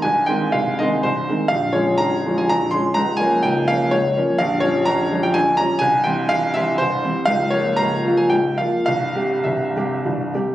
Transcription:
X:1
M:3/4
L:1/16
Q:1/4=122
K:Bbdor
V:1 name="Grand piano"
a2 g2 f2 e2 c4 | f2 d2 b3 a b2 c'2 | b2 a2 g2 f2 d4 | [K:Cphr] f2 d2 b3 g a2 b2 |
a2 g2 f2 =e2 c4 | f2 d2 b3 a g2 f2 | f4 =e4 z4 |]
V:2 name="Grand piano" clef=bass
[C,,,C,,]2 [E,A,C]2 [C,,,C,,]2 [E,A,C]2 [C,,,C,,]2 [E,A,C]2 | [B,,,,B,,,]2 [F,A,D]2 [B,,,,B,,,]2 [F,A,D]2 [B,,,,B,,,]2 [F,A,D]2 | [D,,,D,,]2 [F,B,D]2 [D,,,D,,]2 [F,B,D]2 [D,,,D,,]2 [F,B,D]2 | [K:Cphr] [B,,,,B,,,]2 [F,G,D]2 [B,,,,B,,,]2 [F,G,D]2 [B,,,,B,,,]2 [F,G,D]2 |
[C,,,C,,]2 [=E,G,C]2 [C,,,C,,]2 [E,G,C]2 [C,,,C,,]2 [E,G,C]2 | [D,,,D,,]2 [F,B,F]2 [D,,,D,,]2 [F,B,F]2 [D,,,D,,]2 [F,B,F]2 | [C,,,C,,]2 [C,G,G]2 [C,,,C,,]2 [C,G,G]2 [C,,,C,,]2 [C,G,G]2 |]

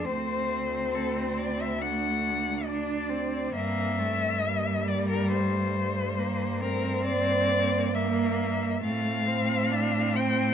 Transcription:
X:1
M:4/4
L:1/16
Q:1/4=68
K:Gdor
V:1 name="Cello"
c4 A c d e ^f4 d4 | e6 d B c6 B2 | d4 e4 f6 g2 |]
V:2 name="Cello"
C8 A,4 D2 C2 | B,2 A,2 G,8 B,2 C2- | C4 B,4 A,2 C2 D2 C2 |]
V:3 name="Cello"
A,4 C4 D2 D6 | C4 B,4 A,4 G,2 A,2 | B,8 C8 |]
V:4 name="Cello" clef=bass
D,,16 | G,,16- | G,,8 A,,8 |]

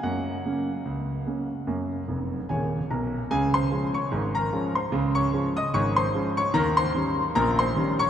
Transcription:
X:1
M:2/4
L:1/16
Q:"Swing 16ths" 1/4=74
K:F#
V:1 name="Grand piano"
f8- | f4 [Gcg]2 [Aa]2 | [K:Db] [Aa] [cc']2 [dd']2 [Bb]2 [cc']- | [cc'] [dd']2 [ee'] [dd'] [cc']2 [dd'] |
[Bb] [cc']3 [Bb] [cc']2 [dd'] |]
V:2 name="Grand piano" clef=bass
[F,,A,]2 [C,A,C]2 C,,2 [C,A,C]2 | [F,,A,]2 [E,,,E,,]2 [D,,,D,,]2 B,,,2 | [K:Db] [D,,D,]2 [F,A,D]2 [A,,,A,,]2 [F,A,D]2 | [D,,D,]2 [F,A,D]2 [A,,,A,,]2 [F,A,D]2 |
[E,,E,]2 [E,=G,D]2 [B,,,B,,]2 [E,G,D]2 |]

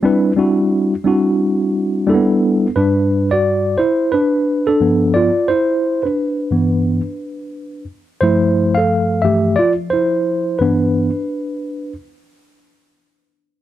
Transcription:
X:1
M:4/4
L:1/16
Q:"Swing 16ths" 1/4=88
K:G
V:1 name="Tine electric piano"
[G,CDEB]2 [G,CDEF]3 z [G,CDEF]6 [G,_B,=B,DEA]4 | B3 [Fd]3 [Ec]2 [DB]3 [DA]3 [=Fd]2 | [Ec]3 [DB]8- [DB]3 z2 | [Ec]3 [A=f]3 [Ge]2 [=Fd]2 [Ec]4 [DB]2- |
[DB]6 z8 z2 |]
V:2 name="Tine electric piano" clef=bass
z16 | [G,,G,D]6 z6 [G,,=F,B,]2 z2 | z6 [G,,E,B,]2 z8 | [G,,=F,A,]6 [G,,E,A,]2 z6 [G,,E,B,]2 |
z16 |]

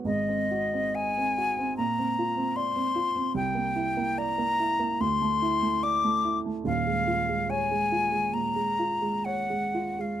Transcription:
X:1
M:4/4
L:1/16
Q:1/4=72
K:Ebm
V:1 name="Flute"
e4 a4 b4 =c'4 | =g4 b4 =c'4 =d'3 z | f4 a4 b4 g3 f |]
V:2 name="Grand piano"
[A,,,A,,] =C G C e C G C B,, C F C =d C F C | =C,, B, =E B, =d B, E B, =D,, =A, E A, d A, E A, | [E,,,E,,] A, F A, d A, F A, B,, A, F A, d A, F A, |]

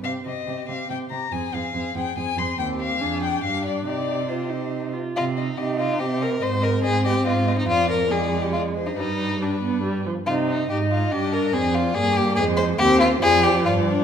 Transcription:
X:1
M:3/4
L:1/16
Q:1/4=141
K:Cm
V:1 name="Violin"
f2 e4 f2 g2 b2 | a2 f4 g2 a2 c'2 | g2 f4 g2 f2 d2 | d4 c6 z2 |
e2 e2 e2 e2 e2 e2 | e2 e2 e2 e2 e2 e2 | d4 d4 d2 c2 | =B4 B6 z2 |
c4 e8 | d8 c4 | c4 d4 d4 |]
V:2 name="Violin"
G2 G2 G2 G2 G2 G2 | A2 A2 A2 A2 A2 A2 | G4 A4 G4 | G4 G6 z2 |
F2 E2 G2 F2 G2 B2 | c2 B2 A2 G2 F3 E | F2 B2 A3 G F3 E | E4 D4 z4 |
F2 E2 G2 F2 G2 B2 | A2 F2 A2 G2 A2 c2 | G2 F2 A2 G2 F2 D2 |]
V:3 name="Viola"
C2 C2 C2 C2 C2 C2 | C2 C2 C2 C2 C2 C2 | C4 D4 D4 | E4 F2 E4 F2 |
z4 E4 C4- | C12- | C4 A,8 | G,4 G,2 =B,2 G,2 F,2 |
E4 E4 D4 | C4 B,4 A,4 | C4 F,8 |]
V:4 name="Cello" clef=bass
C,2 C,2 C,2 C,2 C,2 C,2 | F,,2 F,,2 F,,2 F,,2 F,,2 F,,2 | E,,4 F,,4 G,,4 | C,8- C,2 z2 |
C,4 C,4 C,4 | A,,4 A,,4 A,,4 | F,,12 | G,,8- G,,2 z2 |
C,4 A,,4 G,,4 | F,,4 G,,4 F,,4 | E,,4 F,,4 G,,4 |]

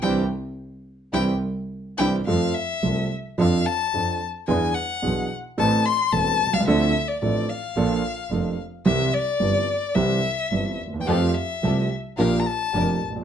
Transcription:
X:1
M:4/4
L:1/16
Q:1/4=109
K:F
V:1 name="Violin"
g2 z6 g2 z4 g2 | f2 e4 z2 f2 a4 z2 | ^g2 _g4 z2 a2 c'2 a3 f | e3 d d2 f8 z2 |
e2 d6 e6 z3/2 g/2 | f3/2 f/2 e4 z2 f3/2 b/2 a4 z2 |]
V:2 name="String section"
[DEG]2 z6 [DEG]2 z4 [DEG]2 | z16 | z16 | z16 |
z16 | [FGA]2 z2 [FGA]2 z2 [DGB]2 z2 [DGB]2 z2 |]
V:3 name="Grand piano" clef=bass
[E,G,C]2 z6 [E,G,C]2 z4 [E,G,C]2 | [F,,F,A,CA]2 z2 [C,,C,F,A,CA]2 z2 [F,,F,CDA]2 z2 [F,,F,CDA]2 z2 | [E,,E,=B,D^G]2 z2 [=B,,,=B,,E,B,DG]2 z2 [A,,,A,,E,A,CA]2 z2 [E,,,E,,E,A,CA]2 z/2 B,,,/2 C,,/2 _D,,/2 | [D,,D,F,CDA]2 z2 [A,,,A,,F,CDA]2 z2 [B,,,B,,F,B,DA]2 z2 [F,,,F,,F,B,DA]2 z2 |
[C,,C,E,G,CG]2 z2 [G,,,G,,E,G,CG]2 z2 [C,,C,E,G,CG]2 z2 [G,,,G,,E,G,CG]2 z/2 D,,/2 _E,,/2 =E,,/2 | [F,,F,A,CG]2 z2 [C,,C,F,A,CG]2 z2 [B,,,B,,F,B,DG]2 z2 [F,,,F,,F,B,DG]2 z/2 A,,,/2 B,,,/2 z/2 |]
V:4 name="Double bass" clef=bass
C,,2 z6 C,,2 z4 C,,2 | F,,2 z2 C,,2 z2 F,,2 z2 F,,2 z2 | E,,2 z2 =B,,,2 z2 A,,,2 z2 E,,,2 C,,2 | D,,2 z2 A,,,2 z2 B,,,2 z2 F,,,2 z2 |
C,,2 z2 G,,,2 z2 C,,2 z2 G,,,2 _E,,2 | F,,2 z2 C,,2 z2 B,,,2 z2 F,,,2 B,,,2 |]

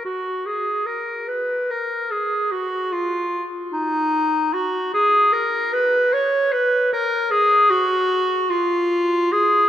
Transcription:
X:1
M:6/8
L:1/8
Q:3/8=49
K:F#
V:1 name="Clarinet"
F G A B A G | F E z D2 F | [K:Abdor] A B c d c B | A G2 F2 A |]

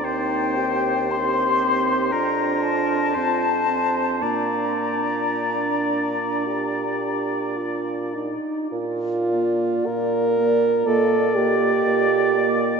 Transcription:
X:1
M:4/4
L:1/8
Q:1/4=56
K:Bb
V:1 name="Flute"
g2 c'2 b a3 | b6 z2 | z d2 d e e2 e |]
V:2 name="Oboe"
c4 B2 c2 | d6- d z | z4 d4 |]
V:3 name="French horn"
C2 C2 D2 C C | B,2 D2 G2 F E | F2 B2 A G3 |]
V:4 name="Clarinet"
E G G2 F2 F2 | D6- D z | z B,2 B, B, B,2 B, |]
V:5 name="Bassoon" clef=bass
E,,4 F,,2 F,,2 | B,,6- B,, z | B,,2 B,,2 B,,2 B,,2 |]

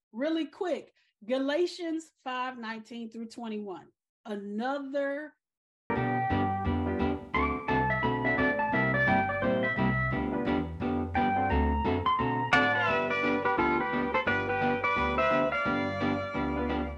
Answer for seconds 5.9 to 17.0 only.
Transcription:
X:1
M:4/4
L:1/16
Q:"Swing" 1/4=173
K:Gmix
V:1 name="Pedal steel guitar"
G8 z8 | d'4 a2 e2 b2 e2 d2 a2 | e2 d2 g2 d2 c2 e2 e4 | z12 g4 |
_b6 c'2 b4 a4 | z16 | z16 | z16 |]
V:2 name="Electric slide guitar"
z16 | z16 | z16 | z16 |
z12 [d^f]2 [Be]2- | [Be]2 [Bd]4 [GB]2 [FA]2 [GB]4 [Ac]2 | [Bd]2 [GB]4 [Bd]4 [ce]4 [df]2- | [df]12- [df]2 z2 |]
V:3 name="Fiddle"
z16 | z16 | z16 | z16 |
z12 d2 B2- | B2 B4 G2 F2 G4 A2 | B2 G4 B4 B4 d2- | d12- d2 z2 |]
V:4 name="Upright piano"
z8 z2 [G,B,DFG]2 z4 | z8 z2 [A,CD^FA]2 z4 | [_B,CEG_B]8- [B,CEGB]2 z6 | z2 [B,DFGB]2 z8 z2 [CD^FAc]2 |
z12 [CD^FAc]2 z2 | [B,DFGB]8- [B,DFGB]2 z6 | [B,DFGB]2 z12 z2 | z8 z2 [B,DFGB]2 z4 |]
V:5 name="Hollow-body jazz guitar"
[D,F,B,DG]2 z2 [D,F,B,DG] z3 [D,F,B,DG]2 z2 [D,F,B,DG] z3 | [D,A,C^FA]2 z2 [D,A,CFA] z3 [D,A,CFA]2 z2 [D,A,CFA] z3 | [C,G,_B,EG]2 z2 [C,G,B,EG] z3 [C,G,B,EG]2 z2 [C,G,B,EG] z3 | [D,F,B,DG]2 z2 [D,F,B,DG] z3 [D,F,B,DG]2 z2 [D,F,B,DG] z3 |
[D,A,C^FA]2 z2 [D,A,CFA] z3 [D,A,CFA]2 z2 [D,A,CFA] z3 | [D,F,B,DG]2 z2 [D,F,B,DG] z3 [D,F,B,DG]2 z2 [D,F,B,DG] z3 | [D,F,B,DG]2 z2 [D,F,B,DG] z3 [D,F,B,DG]2 z2 [D,F,B,DG] z3 | [D,F,B,DG]2 z2 [D,F,B,DG] z3 [D,F,B,DG]2 z2 [D,F,B,DG] z3 |]
V:6 name="Upright bass" clef=bass
B,,4 G,,4 F,,4 E,,2 z2 | D,,2 z2 C,,4 B,,,4 A,,,4 | C,,4 G,,,4 _B,,,4 C,,4 | D,,4 E,,4 F,,4 G,,4 |
D,,4 ^F,,2 z2 B,,4 A,,4 | G,,,8 D,,8 | G,,,8 D,,8 | G,,,8 D,,8 |]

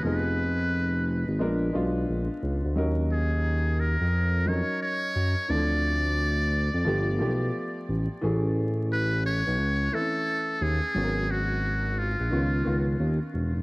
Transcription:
X:1
M:4/4
L:1/16
Q:"Swing 16ths" 1/4=88
K:D#m
V:1 name="Muted trumpet"
_c8 z8 | z2 G4 A4 c2 c4 | =d12- d2 z2 | z4 B2 c4 =A4 G2- |
G2 F4 E6 z4 |]
V:2 name="Grand piano"
[=F,_C_E_A]8 [G,B,=D^A]2 [G,B,D^E]6 | [F,CDA]8 z2 [F,CDA]6 | [=E,=F,=C=D=A]8 [F,=A,B,=G]2 [F,A,^A,B,G]6 | [=E,=A,CG]8 z2 [E,A,^B,C=E]6 |
[F,B,CGA]8 [D,B,CE]2 [D,B,CE]6 |]
V:3 name="Analog synth bass" clef=bass
=F,,,6- F,,, _A,,, ^A,,,2 B,,,2 A,,, z C,, =D,, | D,,6- D,, E,,4 z3 F,, z | =D,,6- D,, =F,, =G,,,2 B,,,2 z2 =A,,, z | =A,,,6- A,,, B,,, C,,2 z4 D,, z |
G,,,6- G,,, A,,, C,,2 C,,2 D,, z =E,,, ^E,,, |]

